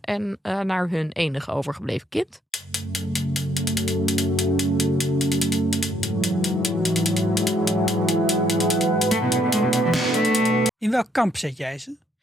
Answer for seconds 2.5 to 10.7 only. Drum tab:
HH |x-x-x-x-x-xxxx-x|x-x-x-x-x-xxxx-x|x-x-x-x-x-xxxx-x|x-x-x-x-x-xxxx-x|
SD |----------------|----------------|----------------|----------------|

HH |x-x-x-x-x-xxxx-x|
SD |--------o-------|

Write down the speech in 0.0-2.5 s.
En eh, naar hun enige overgebleven kind.